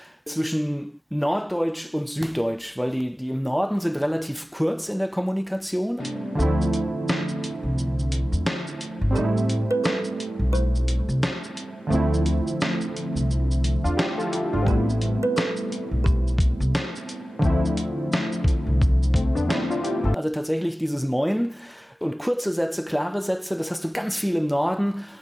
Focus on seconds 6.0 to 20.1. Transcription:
6.00 6.38 C3 soft
6.00 6.38 G3 soft
6.00 6.38 A3 soft
6.00 6.39 B3 soft
6.00 6.40 D4 soft
6.05 closed hi-hat medium
6.05 shaker medium
6.35 6.87 D2 medium
6.35 9.09 D3 medium
6.35 9.10 F3 medium
6.35 9.11 A3 medium
6.40 9.10 C4 medium
6.40 9.12 E4 medium
6.40 shaker medium
6.62 shaker soft
6.73 closed hi-hat medium
6.73 shaker soft
7.08 snare loud
7.08 shaker medium
7.28 shaker soft
7.44 closed hi-hat medium
7.44 shaker soft
7.63 8.23 C2 medium
7.78 shaker medium
7.99 shaker soft
8.12 closed hi-hat medium
8.12 shaker medium
8.32 8.44 E2 medium
8.32 shaker soft
8.46 snare loud
8.46 shaker medium
8.67 shaker soft
8.81 closed hi-hat medium
8.81 shaker medium
9.01 9.13 G#1 medium
9.11 9.63 A1 medium
9.11 11.85 G3 medium
9.11 11.86 A3 medium
9.11 11.85 C4 medium
9.16 9.24 D#4 medium
9.16 9.72 G4 medium
9.16 shaker soft
9.25 11.92 E4 medium
9.37 shaker soft
9.50 closed hi-hat medium
9.50 shaker soft
9.71 9.77 B4 medium
9.84 10.49 A4 medium
9.84 snare loud
9.84 shaker medium
10.04 shaker soft
10.20 closed hi-hat medium
10.20 shaker soft
10.39 10.99 B1 medium
10.53 11.52 C5 medium
10.53 shaker medium
10.75 shaker soft
10.88 closed hi-hat medium
10.88 shaker medium
11.09 11.20 C2 medium
11.09 shaker soft
11.23 snare loud
11.23 shaker medium
11.44 shaker soft
11.57 closed hi-hat medium
11.57 shaker medium
11.87 12.39 D2 medium
11.87 13.92 D3 medium
11.87 13.92 F3 medium
11.87 13.93 A3 medium
11.92 13.94 C4 medium
11.92 13.61 E4 medium
11.92 shaker soft
12.14 shaker soft
12.26 closed hi-hat medium
12.26 shaker soft
12.47 shaker soft
12.61 snare loud
12.61 shaker medium
12.81 shaker soft
12.96 closed hi-hat medium
12.96 shaker soft
13.15 13.75 C2 medium
13.15 shaker medium
13.31 shaker soft
13.51 shaker soft
13.64 closed hi-hat medium
13.64 shaker medium
13.84 13.96 E2 medium
13.84 13.97 D4 soft
13.84 13.97 F4 medium
13.84 shaker soft
13.97 14.18 E4 medium
13.97 14.17 G4 medium
13.97 snare loud
13.97 shaker medium
14.18 14.31 F4 medium
14.18 14.31 A4 medium
14.18 shaker soft
14.32 14.52 E4 soft
14.32 14.52 G4 medium
14.32 closed hi-hat medium
14.32 shaker soft
14.53 14.65 G#1 medium
14.53 14.86 D4 soft
14.53 14.86 F4 medium
14.63 17.37 G3 medium
14.63 17.38 A3 medium
14.63 17.36 C4 medium
14.63 kick medium
14.67 15.15 A1 loud
14.67 17.39 B3 medium
14.67 17.40 E4 medium
14.67 15.24 G4 medium
14.67 shaker medium
14.89 shaker soft
15.01 closed hi-hat medium
15.01 shaker soft
15.23 15.35 B4 medium
15.36 16.07 A4 medium
15.36 snare loud
15.36 shaker medium
15.56 shaker soft
15.72 closed hi-hat medium
15.72 shaker soft
15.91 16.51 B1 medium
16.04 17.04 G4 medium
16.04 kick medium
16.04 shaker soft
16.27 shaker soft
16.38 kick medium
16.38 closed hi-hat medium
16.38 shaker soft
16.60 16.72 C2 medium
16.60 shaker soft
16.75 snare loud
16.75 shaker medium
16.96 shaker soft
17.09 closed hi-hat medium
17.09 shaker soft
17.39 17.90 D2 medium
17.39 20.13 D3 medium
17.39 20.13 F3 medium
17.39 19.11 A3 medium
17.39 kick medium
17.44 19.12 C4 medium
17.44 19.13 E4 medium
17.44 shaker medium
17.65 shaker soft
17.77 closed hi-hat medium
17.77 shaker soft
18.12 snare loud
18.12 shaker medium
18.32 shaker soft
18.44 kick medium
18.44 closed hi-hat medium
18.44 shaker soft
18.67 19.26 C2 medium
18.82 kick medium
18.82 shaker soft
19.03 shaker soft
19.14 19.35 A3 soft
19.14 19.35 C4 medium
19.14 kick medium
19.14 closed hi-hat medium
19.14 shaker soft
19.35 19.47 E2 medium
19.35 19.49 B3 medium
19.35 19.48 D4 medium
19.35 shaker soft
19.49 19.69 C4 medium
19.49 19.69 E4 medium
19.49 snare loud
19.49 shaker medium
19.70 19.83 D4 medium
19.70 19.83 F4 medium
19.70 shaker medium
19.84 20.04 E4 soft
19.84 20.04 G4 medium
19.84 closed hi-hat medium
19.84 shaker soft
20.04 20.14 G#1 medium
20.04 20.14 F4 soft
20.04 20.14 A4 medium

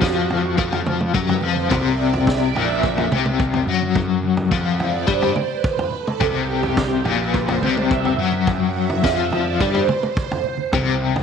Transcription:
0.00 0.54 F2 medium
0.00 0.56 F3 loud
0.00 0.69 F#4 medium
0.00 kick loud
0.00 snare medium
0.00 high conga medium
0.29 floor tom medium
0.29 low conga medium
0.57 1.10 F2 medium
0.57 1.13 F3 loud
0.57 kick loud
0.57 low conga medium
0.72 floor tom medium
0.86 mid tom medium
0.86 high conga medium
1.00 mid tom medium
1.14 1.41 F#2 medium
1.14 1.42 F#3 loud
1.14 kick loud
1.28 floor tom medium
1.28 high conga medium
1.41 1.69 F2 loud
1.41 1.69 F3 medium
1.41 low conga medium
1.56 high conga medium
1.70 2.51 C2 loud
1.70 2.54 C3 medium
1.70 kick loud
1.70 floor tom loud
1.95 2.26 D5 loud
2.13 floor tom medium
2.26 kick loud
2.26 snare medium
2.26 high conga medium
2.49 3.04 E5 medium
2.54 3.08 A#1 medium
2.54 3.10 A#2 loud
2.54 floor tom medium
2.54 low conga medium
2.83 kick loud
2.83 low conga medium
2.98 floor tom medium
3.11 3.64 C2 medium
3.11 3.67 C3 medium
3.11 mid tom medium
3.11 high conga medium
3.25 mid tom medium
3.40 kick loud
3.53 floor tom medium
3.53 high conga medium
3.66 4.47 F#2 medium
3.66 4.51 F#3 medium
3.66 low conga medium
3.81 high conga medium
3.95 kick loud
3.95 floor tom medium
4.23 high conga medium
4.37 floor tom medium
4.51 5.04 F2 medium
4.51 5.07 F3 medium
4.51 kick loud
4.51 high conga medium
4.79 5.09 D5 medium
4.79 floor tom medium
4.79 low conga medium
5.07 5.34 G2 medium
5.07 5.35 G3 loud
5.07 kick loud
5.22 floor tom medium
5.35 mid tom medium
5.35 high conga medium
5.64 kick loud
5.77 floor tom medium
5.77 high conga medium
5.90 low conga medium
6.07 mid tom medium
6.20 7.02 C2 medium
6.20 7.04 C3 loud
6.20 kick loud
6.20 floor tom medium
6.25 7.10 G4 medium
6.63 floor tom medium
6.75 kick loud
6.75 snare medium
6.75 high conga medium
7.05 7.58 A#1 medium
7.05 7.61 A#2 loud
7.05 floor tom medium
7.05 low conga medium
7.34 kick loud
7.34 low conga medium
7.48 floor tom loud
7.61 8.14 C2 medium
7.61 8.18 C3 medium
7.61 mid tom medium
7.61 high conga medium
7.76 8.29 E5 loud
7.76 mid tom medium
7.91 kick loud
8.04 floor tom medium
8.04 high conga medium
8.17 8.99 F#2 medium
8.17 9.03 F#3 medium
8.17 low conga medium
8.32 high conga medium
8.47 kick loud
8.47 floor tom medium
8.90 floor tom medium
9.03 9.56 F2 loud
9.03 9.59 F3 medium
9.03 kick loud
9.03 snare medium
9.03 high conga medium
9.31 floor tom medium
9.31 low conga medium
9.60 9.86 G2 medium
9.60 9.88 G3 loud
9.60 kick loud
9.60 low conga medium
9.74 floor tom medium
9.88 mid tom medium
9.88 high conga medium
10.03 10.56 C5 medium
10.03 mid tom medium
10.17 kick loud
10.31 floor tom medium
10.31 high conga medium
10.44 low conga medium
10.57 high conga medium
10.72 11.23 C2 loud
10.72 11.23 C3 loud
10.72 kick loud
10.72 floor tom medium
11.16 floor tom medium

